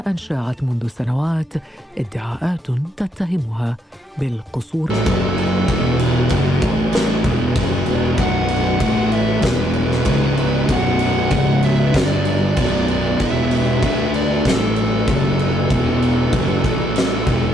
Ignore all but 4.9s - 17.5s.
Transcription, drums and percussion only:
4.93 snare soft
5.06 kick loud
5.06 crash medium
5.38 crash medium
5.68 kick loud
5.68 crash medium
5.99 crash medium
6.29 kick loud
6.29 crash medium
6.62 kick loud
6.62 crash medium
6.93 snare medium
6.93 crash medium
7.24 kick loud
7.24 crash medium
7.56 kick loud
7.56 crash medium
7.86 crash medium
8.18 kick loud
8.18 crash medium
8.48 crash medium
8.80 kick loud
8.80 crash medium
9.12 crash medium
9.42 kick loud
9.42 snare medium
9.42 crash medium
9.74 crash medium
9.92 snare soft
10.05 kick loud
10.05 crash medium
10.37 crash medium
10.69 kick loud
10.69 crash medium
10.99 crash medium
11.30 kick loud
11.30 crash medium
11.63 crash medium
11.94 kick loud
11.94 snare loud
11.94 crash medium
12.25 crash medium
12.57 kick loud
12.57 crash medium
12.88 crash medium
13.20 kick loud
13.20 crash medium
13.51 crash medium
13.83 kick loud
13.83 crash medium
14.14 crash medium
14.45 kick medium
14.45 snare loud
14.45 crash medium
14.76 crash medium
15.08 kick loud
15.08 crash medium
15.39 crash soft
15.70 kick loud
15.70 crash medium
16.02 crash medium
16.33 kick loud
16.33 crash medium
16.64 kick loud
16.64 crash medium
16.96 snare medium
16.96 crash medium
17.27 kick loud
17.27 crash medium

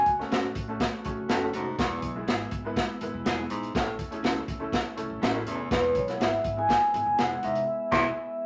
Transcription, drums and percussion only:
0.06 kick medium
0.06 closed hi-hat medium
0.20 snare soft
0.32 snare loud
0.32 closed hi-hat medium
0.55 kick loud
0.55 closed hi-hat medium
0.80 kick medium
0.80 snare loud
0.80 closed hi-hat medium
1.05 kick medium
1.05 closed hi-hat medium
1.29 snare loud
1.29 closed hi-hat medium
1.53 closed hi-hat medium
1.79 kick loud
1.79 snare loud
1.79 closed hi-hat medium
2.02 kick medium
2.02 closed hi-hat medium
2.28 snare loud
2.28 closed hi-hat medium
2.51 kick loud
2.51 closed hi-hat medium
2.76 kick medium
2.76 snare loud
2.76 closed hi-hat medium
3.01 closed hi-hat medium
3.26 snare loud
3.26 closed hi-hat medium
3.50 closed hi-hat medium
3.63 closed hi-hat soft
3.75 kick loud
3.75 snare loud
3.75 closed hi-hat medium
3.99 kick medium
3.99 closed hi-hat medium
4.12 closed hi-hat soft
4.24 snare loud
4.24 closed hi-hat medium
4.48 kick loud
4.48 closed hi-hat medium
4.72 kick medium
4.72 snare loud
4.72 closed hi-hat medium
4.98 closed hi-hat medium
5.23 snare loud
5.23 closed hi-hat medium
5.47 closed hi-hat medium
5.71 kick loud
5.71 snare loud
5.71 closed hi-hat medium
5.95 kick medium
5.95 closed hi-hat medium
6.08 snare soft
6.08 closed hi-hat medium
6.21 snare loud
6.21 closed hi-hat medium
6.44 kick loud
6.44 closed hi-hat medium
6.69 kick medium
6.69 snare loud
6.69 closed hi-hat medium
6.94 closed hi-hat medium
7.19 snare loud
7.19 closed hi-hat medium
7.43 closed hi-hat medium
7.55 closed hi-hat soft
7.92 kick medium
7.92 snare loud
7.92 crash medium

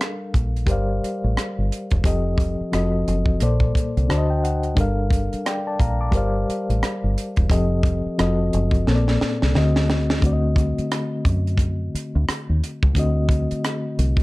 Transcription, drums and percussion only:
0.01 cross-stick loud
0.01 closed hi-hat medium
0.34 kick medium
0.34 closed hi-hat medium
0.57 closed hi-hat soft
0.67 kick medium
0.67 closed hi-hat medium
1.04 closed hi-hat medium
1.37 cross-stick medium
1.37 closed hi-hat medium
1.72 closed hi-hat medium
1.91 kick medium
1.91 closed hi-hat soft
2.04 kick loud
2.04 closed hi-hat medium
2.38 kick loud
2.38 closed hi-hat medium
2.73 cross-stick medium
2.73 closed hi-hat medium
3.08 closed hi-hat medium
3.26 kick medium
3.40 closed hi-hat medium
3.60 kick medium
3.75 kick medium
3.75 closed hi-hat medium
3.97 closed hi-hat soft
4.10 cross-stick medium
4.10 closed hi-hat medium
4.45 closed hi-hat medium
4.63 closed hi-hat soft
4.77 kick loud
4.77 closed hi-hat medium
5.10 kick loud
5.10 closed hi-hat medium
5.33 closed hi-hat soft
5.46 cross-stick loud
5.46 closed hi-hat medium
5.80 kick medium
5.80 closed hi-hat medium
6.12 kick medium
6.12 closed hi-hat medium
6.50 closed hi-hat medium
6.70 closed hi-hat soft
6.83 cross-stick loud
6.83 closed hi-hat medium
7.18 closed hi-hat medium
7.36 kick medium
7.36 closed hi-hat soft
7.50 kick loud
7.50 closed hi-hat medium
7.83 kick loud
7.83 closed hi-hat medium
8.19 cross-stick loud
8.19 closed hi-hat medium
8.53 closed hi-hat medium
8.71 kick medium
8.71 closed hi-hat soft
8.87 snare medium
9.08 snare soft
9.21 snare medium
9.42 snare medium
9.55 snare medium
9.76 snare medium
9.90 snare medium
10.10 snare medium
10.22 kick loud
10.22 closed hi-hat medium
10.56 kick loud
10.56 closed hi-hat medium
10.78 closed hi-hat soft
10.92 cross-stick loud
10.92 closed hi-hat medium
11.25 kick medium
11.25 closed hi-hat medium
11.47 closed hi-hat soft
11.58 kick medium
11.58 closed hi-hat medium
11.95 closed hi-hat medium
12.29 cross-stick loud
12.29 closed hi-hat medium
12.64 closed hi-hat medium
12.83 kick medium
12.95 kick loud
12.95 closed hi-hat loud
13.29 kick loud
13.29 closed hi-hat medium
13.51 closed hi-hat soft
13.64 cross-stick medium
13.64 closed hi-hat medium
13.99 closed hi-hat medium
14.17 kick medium

